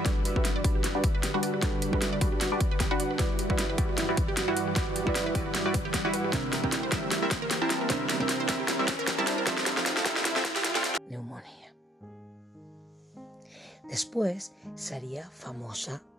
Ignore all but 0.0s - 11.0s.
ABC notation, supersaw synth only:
X:1
M:4/4
L:1/16
Q:"Swing 16ths" 1/4=153
K:Edor
V:1 name="Supersaw synth"
[G,DFBd]3 [G,DFBe]3 [G,DFBd]3 [G,DFBd] z3 [G,DFBf]3 | [G,DFBd]3 [G,DFBe]3 [G,DFBd]3 [G,DFBd] z3 [G,DFBf]3 | [G,EFBd]3 [G,EFBe]3 [G,EFBd]3 [G,EFBd] z3 [G,EFBf]3 | [G,EFBd]3 [G,EFBe]3 [G,EFBd]3 [G,EFBd] z3 [G,EFBf]3 |
[E_Be]3 [G,=CEBg]3 [G,CEBe]3 [G,CEBe] z3 [G,CEBa]3 | [G,=CE_Be]3 [G,CEBg]3 [G,CEBe]3 [G,CEBe] z3 [G,CEBa]3 | [G,=C=FAe]3 [G,CFA=f]3 [G,CFAe]3 [G,CFAe] z3 [G,CFAg]3 |]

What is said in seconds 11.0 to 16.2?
neumonía. Después sería famosa